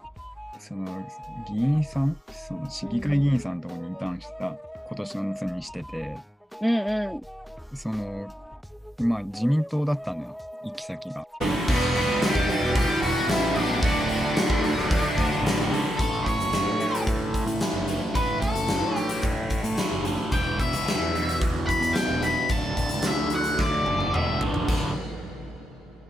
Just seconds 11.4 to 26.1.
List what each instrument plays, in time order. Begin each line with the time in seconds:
Already playing: distorted electric guitar A2 E3 A3 C#4 E4 A4
11.41 picked electric bass F#1, overdriven electric guitar A2 E3 A3, open hi-hat
11.68 picked electric bass E1, distorted electric guitar E2 B2 E3 G3 B3 E4, overdriven electric guitar E2 B2 E3, kick, crash
11.74 lead electric guitar B3
11.95 overdriven electric guitar E2 B2 E3, open hi-hat
12.06 picked electric bass C#2
12.22 overdriven electric guitar E2 B2 E3, lead electric guitar G4, snare, open hi-hat
12.35 picked electric bass E1, kick
12.50 overdriven electric guitar E2 B2 E3, open hi-hat
12.61 picked electric bass E1, snare
12.76 overdriven electric guitar E2 B2 E3, lead electric guitar G4, kick, open hi-hat
13.01 picked electric bass E1, overdriven electric guitar E2 B2 E3, lead electric guitar F#4, open hi-hat
13.28 picked electric bass A1, overdriven electric guitar E2 B2, lead electric guitar E4, snare, open hi-hat
13.32 overdriven electric guitar E3
13.54 picked electric bass A1, overdriven electric guitar E2 B2, lead electric guitar D4, open hi-hat
13.59 overdriven electric guitar E3
13.82 picked electric bass D1, distorted electric guitar D2 A2 D3 A3 F#4, overdriven electric guitar D2 A2, kick, open hi-hat
13.86 overdriven electric guitar D3
14.09 overdriven electric guitar D2 A2 D3, open hi-hat
14.21 picked electric bass D2
14.36 overdriven electric guitar D2 A2 D3, snare, open hi-hat
14.50 picked electric bass D2, kick
14.64 overdriven electric guitar D2 A2 D3, open hi-hat
14.76 picked electric bass D1, snare
14.91 overdriven electric guitar D2 A2 D3, kick, open hi-hat
15.17 picked electric bass D2, overdriven electric guitar D2 A2 D3, kick, open hi-hat
15.42 picked electric bass A1, overdriven electric guitar D2 A2
15.46 overdriven electric guitar D3, snare, open hi-hat
15.71 picked electric bass C#2, overdriven electric guitar D2 A2 D3, open hi-hat
15.97 picked electric bass A1, overdriven electric guitar A2 E3 A3, lead electric guitar A4, kick, closed hi-hat
16.23 picked electric bass A1, lead electric guitar C#5, kick
16.27 closed hi-hat
16.37 picked electric bass F#1, closed hi-hat
16.53 overdriven electric guitar A2 E3 A3, snare, closed hi-hat
16.65 picked electric bass A2
16.80 overdriven electric guitar A2 E3 A3, closed hi-hat
16.95 closed hi-hat
17.07 overdriven electric guitar A2 E3 A3, kick, closed hi-hat
17.34 kick, closed hi-hat
17.47 picked electric bass A2, closed hi-hat
17.61 overdriven electric guitar A2 E3 A3, snare, closed hi-hat
17.74 picked electric bass F#1
17.87 overdriven electric guitar A2 E3 A3, closed hi-hat
18.13 picked electric bass A1, overdriven electric guitar A2 E3 A3, lead electric guitar B4, kick, closed hi-hat
18.40 picked electric bass A1, lead electric guitar A4, kick, closed hi-hat
18.55 picked electric bass F#1, closed hi-hat
18.68 overdriven electric guitar A2 E3 A3, snare, closed hi-hat
18.81 picked electric bass A2
18.96 overdriven electric guitar A2 E3 A3, lead electric guitar G4, closed hi-hat
19.09 closed hi-hat
19.22 overdriven electric guitar A2 E3 A3, kick, closed hi-hat
19.50 kick, closed hi-hat
19.64 picked electric bass A2, closed hi-hat
19.78 overdriven electric guitar A2 E3 A3, snare, closed hi-hat
19.92 picked electric bass F#1
20.05 overdriven electric guitar A2 E3 A3, closed hi-hat
20.32 picked electric bass E1, overdriven electric guitar E2 B2 E3, lead electric guitar G5, kick, closed hi-hat
20.59 picked electric bass E1, lead electric guitar E5, kick, closed hi-hat
20.73 picked electric bass C#2, closed hi-hat
20.87 overdriven electric guitar E2 B2 E3, snare, closed hi-hat
21.00 picked electric bass E2
21.14 overdriven electric guitar E2 B2 E3, closed hi-hat
21.29 closed hi-hat
21.41 overdriven electric guitar E2 B2 E3, kick, closed hi-hat
21.67 lead electric guitar B5, kick, closed hi-hat
21.81 picked electric bass E2, closed hi-hat
21.93 overdriven electric guitar E2 B2 E3, lead electric guitar G5, snare, closed hi-hat
22.08 picked electric bass E1
22.23 overdriven electric guitar E2 B2 E3, lead electric guitar B5, closed hi-hat
22.49 picked electric bass D1, overdriven electric guitar D2 A2 D3, lead electric guitar A5, kick, closed hi-hat
22.77 picked electric bass D1, kick, closed hi-hat
22.89 picked electric bass C#2, closed hi-hat
23.02 overdriven electric guitar D2 A2, snare, closed hi-hat
23.07 overdriven electric guitar D3, lead electric guitar E5
23.20 picked electric bass D2
23.30 overdriven electric guitar D2 A2 D3, closed hi-hat
23.35 lead electric guitar F#5
23.44 closed hi-hat
23.58 overdriven electric guitar D2 A2 D3, lead electric guitar D5, kick, snare
23.86 picked electric bass F#1, high tom
24.01 high tom
24.13 picked electric bass E1, overdriven electric guitar D2 A2 D3, lead electric guitar E5, mid tom
24.41 picked electric bass D1, overdriven electric guitar D2 A2 D3, floor tom
24.54 floor tom
24.68 picked electric bass D1, overdriven electric guitar D2 A2 D3, kick, crash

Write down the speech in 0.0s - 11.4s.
その議員さん、その市議会議員さんのところにインターンした今年の夏にしてて、うんうん。その、まあ自民党だったのよ、行き先が。